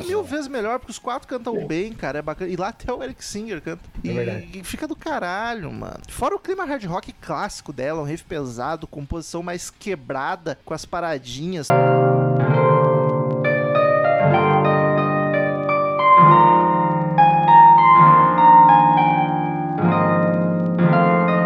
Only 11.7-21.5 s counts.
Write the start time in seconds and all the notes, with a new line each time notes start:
Already playing: C3 D#3 A#3 G4 D5 D#5 F5 G5
12.39 A#2 D3
12.47 A#3 G4
12.54 C5
13.44 D5
13.75 D#5
14.04 F5
14.19 G2 D3
14.27 A#3 F4
14.34 G5
14.64 D#5
14.97 D#5
15.33 D5
15.69 D6
15.99 C6
16.17 F2 D#3
16.24 G#3 F4
16.31 A#5
17.18 G#5
17.48 A#5
17.78 C6
17.95 F2 D#3
18.02 A#3 D4
18.38 A#5
18.68 G#5
18.97 G5
19.78 G#2 F3
19.84 A#3 C4
19.91 D#5
20.78 F2 D#3
20.85 A3 C4
20.93 F5
21.28 D#5